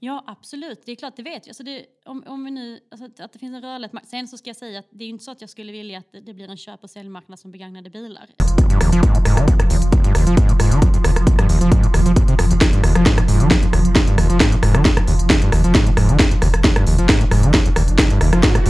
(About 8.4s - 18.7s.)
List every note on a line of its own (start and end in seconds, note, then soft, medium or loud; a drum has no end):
8.40 18.69 F3 medium
8.48 8.58 F1 medium
8.48 closed hi-hat medium
8.58 8.68 F1 medium
8.58 kick loud
8.58 closed hi-hat loud
8.70 8.80 F1 medium
8.70 8.79 G2 medium
8.70 closed hi-hat medium
8.81 8.92 F1 loud
8.81 8.90 D#2 medium
8.81 cross-stick medium
8.81 open hi-hat loud
8.92 9.03 F1 medium
8.92 9.01 F3 loud
8.92 closed hi-hat medium
9.03 9.16 G#2 medium
9.03 kick loud
9.03 closed hi-hat loud
9.15 9.25 F1 medium
9.15 9.18 A#2 medium
9.15 closed hi-hat medium
9.25 9.37 F1 medium
9.25 9.39 G#2 medium
9.25 cross-stick medium
9.25 open hi-hat loud
9.37 9.48 F1 medium
9.37 9.46 D#3 loud
9.37 cross-stick medium
9.37 closed hi-hat soft
9.48 9.54 F2 medium
9.48 kick loud
9.48 closed hi-hat medium
9.60 9.70 F1 medium
9.60 9.63 F2 medium
9.60 cross-stick medium
9.60 closed hi-hat medium
9.70 9.81 F1 loud
9.70 9.77 D#2 medium
9.70 open hi-hat loud
9.82 9.92 F1 medium
9.82 closed hi-hat medium
9.92 10.02 F1 medium
9.92 kick loud
9.92 closed hi-hat medium
10.04 10.14 F1 medium
10.04 10.13 G2 medium
10.04 closed hi-hat medium
10.15 10.26 F1 loud
10.15 10.25 D#2 medium
10.15 cross-stick medium
10.15 open hi-hat loud
10.27 10.37 F1 medium
10.27 10.35 F3 loud
10.27 closed hi-hat medium
10.37 10.51 G#2 medium
10.37 kick loud
10.37 closed hi-hat medium
10.49 10.59 F1 medium
10.49 10.53 A#2 medium
10.49 closed hi-hat medium
10.60 10.71 F1 loud
10.60 10.73 G#2 medium
10.60 cross-stick medium
10.60 open hi-hat loud
10.71 10.82 F1 medium
10.71 10.80 D#3 loud
10.71 closed hi-hat medium
10.82 10.89 F2 medium
10.82 kick loud
10.82 closed hi-hat loud
10.94 11.04 F1 medium
10.94 10.97 F2 medium
10.94 closed hi-hat medium
11.04 11.16 F1 medium
11.04 11.11 D#2 medium
11.04 cross-stick loud
11.04 open hi-hat loud
11.16 11.27 F1 medium
11.16 cross-stick medium
11.16 closed hi-hat soft
11.27 11.37 F1 medium
11.27 kick loud
11.27 closed hi-hat medium
11.39 11.49 F1 medium
11.39 11.47 G2 medium
11.39 cross-stick loud
11.39 closed hi-hat medium
11.49 11.60 F1 loud
11.49 11.59 D#2 medium
11.49 open hi-hat loud
11.61 11.71 F1 medium
11.61 11.70 F3 loud
11.61 closed hi-hat medium
11.72 11.85 G#2 medium
11.72 kick loud
11.72 closed hi-hat medium
11.83 11.93 F1 medium
11.83 11.87 A#2 medium
11.83 closed hi-hat medium
11.94 12.05 F1 loud
11.94 12.00 D#2 loud
11.94 cross-stick medium
11.94 open hi-hat loud
12.06 12.16 F1 medium
12.06 12.12 F3 medium
12.06 closed hi-hat medium
12.16 12.23 G#2 medium
12.16 kick loud
12.16 closed hi-hat medium
12.28 12.38 F1 medium
12.28 12.34 C3 loud
12.28 closed hi-hat medium
12.39 12.50 F1 loud
12.39 12.45 F2 medium
12.39 cross-stick loud
12.39 open hi-hat loud
12.51 12.61 F1 medium
12.51 12.54 D#2 medium
12.51 closed hi-hat medium
12.61 12.71 F1 medium
12.61 kick loud
12.61 snare loud
12.61 closed hi-hat medium
12.73 12.83 F1 medium
12.73 12.82 G2 medium
12.73 closed hi-hat medium
12.83 12.95 F1 medium
12.83 12.93 D#2 medium
12.83 cross-stick medium
12.83 open hi-hat loud
12.95 13.06 F1 medium
12.95 13.04 F3 loud
12.95 cross-stick medium
12.95 closed hi-hat soft
13.06 13.19 G#2 medium
13.06 kick loud
13.06 snare loud
13.06 closed hi-hat medium
13.18 13.28 F1 medium
13.18 13.21 A#2 medium
13.18 cross-stick loud
13.18 closed hi-hat medium
13.28 13.40 F1 loud
13.28 13.42 G#2 medium
13.28 open hi-hat loud
13.40 13.51 F1 medium
13.40 13.49 D#3 loud
13.40 closed hi-hat soft
13.51 13.57 F2 medium
13.51 kick loud
13.51 snare loud
13.51 closed hi-hat medium
13.62 13.73 F1 medium
13.62 13.66 F2 medium
13.62 closed hi-hat medium
13.73 13.84 F1 loud
13.73 13.80 D#2 medium
13.73 cross-stick medium
13.73 open hi-hat loud
13.85 13.95 F1 medium
13.85 closed hi-hat soft
13.95 14.05 F1 medium
13.95 kick loud
13.95 snare loud
13.95 closed hi-hat medium
14.07 14.17 F1 medium
14.07 14.16 G2 medium
14.07 closed hi-hat soft
14.18 14.29 F1 loud
14.18 14.28 D#2 medium
14.18 cross-stick loud
14.18 open hi-hat loud
14.30 14.40 F1 medium
14.30 14.38 F3 loud
14.30 closed hi-hat soft
14.40 14.54 G#2 medium
14.40 kick loud
14.40 snare loud
14.40 closed hi-hat medium
14.52 14.62 F1 medium
14.52 14.56 A#2 medium
14.52 closed hi-hat soft
14.63 14.74 F1 medium
14.63 14.76 G#2 medium
14.63 cross-stick loud
14.63 open hi-hat loud
14.74 14.85 F1 medium
14.74 14.83 D#3 loud
14.74 cross-stick loud
14.74 closed hi-hat soft
14.85 14.92 F2 medium
14.85 kick loud
14.85 snare loud
14.85 closed hi-hat medium
14.97 15.07 F1 medium
14.97 15.00 F2 medium
14.97 cross-stick loud
14.97 closed hi-hat medium
15.07 15.19 F1 loud
15.07 15.14 D#2 medium
15.07 open hi-hat medium
15.19 15.30 F1 medium
15.19 closed hi-hat medium
15.30 15.40 F1 medium
15.30 kick loud
15.30 snare loud
15.30 closed hi-hat medium
15.42 15.52 F1 medium
15.42 15.50 G2 medium
15.42 closed hi-hat medium
15.52 15.64 F1 loud
15.52 15.62 D#2 medium
15.52 cross-stick loud
15.52 open hi-hat loud
15.64 15.74 F1 medium
15.64 15.73 F3 loud
15.64 closed hi-hat medium
15.75 15.88 G#2 medium
15.75 kick loud
15.75 snare loud
15.75 closed hi-hat medium
15.87 15.96 F1 medium
15.87 15.90 A#2 medium
15.87 closed hi-hat medium
15.97 16.08 F1 loud
15.97 16.10 G#2 medium
15.97 cross-stick loud
15.97 open hi-hat loud
16.09 16.19 F1 medium
16.09 16.18 D#3 loud
16.09 closed hi-hat medium
16.19 16.26 F2 medium
16.19 kick loud
16.19 snare loud
16.19 closed hi-hat medium
16.19 riser medium
16.31 16.41 F1 medium
16.31 16.35 F2 medium
16.31 closed hi-hat soft
16.42 16.53 F1 loud
16.42 16.48 D#2 medium
16.42 cross-stick medium
16.42 open hi-hat loud
16.54 16.64 F1 medium
16.54 cross-stick medium
16.54 closed hi-hat soft
16.64 16.74 F1 medium
16.64 kick loud
16.64 snare loud
16.64 closed hi-hat medium
16.76 16.86 F1 medium
16.76 16.85 G2 medium
16.76 cross-stick loud
16.76 closed hi-hat medium
16.87 16.98 F1 loud
16.87 16.96 D#2 medium
16.87 open hi-hat loud
16.98 17.09 F1 medium
16.98 17.07 F3 loud
16.98 closed hi-hat medium
17.09 17.22 G#2 medium
17.09 kick loud
17.09 snare loud
17.09 closed hi-hat medium
17.21 17.31 F1 medium
17.21 17.24 A#2 medium
17.21 closed hi-hat medium
17.31 17.43 F1 loud
17.31 17.45 G#2 medium
17.31 cross-stick medium
17.31 open hi-hat loud
17.43 17.54 F1 medium
17.43 17.52 D#3 loud
17.43 closed hi-hat medium
17.54 17.60 F2 medium
17.54 kick loud
17.54 snare loud
17.54 closed hi-hat medium
17.66 17.76 F1 medium
17.66 17.69 F2 medium
17.66 closed hi-hat soft
17.76 17.87 F1 loud
17.76 17.83 D#2 medium
17.76 cross-stick loud
17.76 open hi-hat loud
17.88 17.98 F1 medium
17.88 closed hi-hat medium
17.98 18.08 F1 medium
17.98 kick loud
17.98 snare loud
17.98 closed hi-hat medium
18.10 18.20 F1 medium
18.10 18.19 G2 medium
18.10 closed hi-hat medium
18.21 18.32 F1 medium
18.21 18.31 D#2 medium
18.21 cross-stick medium
18.21 open hi-hat loud
18.33 18.43 F1 medium
18.33 18.41 F3 loud
18.33 cross-stick medium
18.33 closed hi-hat medium
18.43 18.57 G#2 medium
18.43 kick loud
18.43 snare loud
18.43 closed hi-hat medium
18.55 18.65 F1 medium
18.55 18.59 A#2 medium
18.55 cross-stick medium
18.55 closed hi-hat medium
18.66 18.69 F1 loud
18.66 18.69 G#2 medium
18.66 open hi-hat loud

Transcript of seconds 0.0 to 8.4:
Ja, absolut. Det är klart, det vet jag. Alltså det, om, om vi nu, alltså att, att det finns en rörlighet. Sen så ska jag säga att det är inte så att jag skulle vilja att det, blir en köp och säljmarknad som begagnade bilar.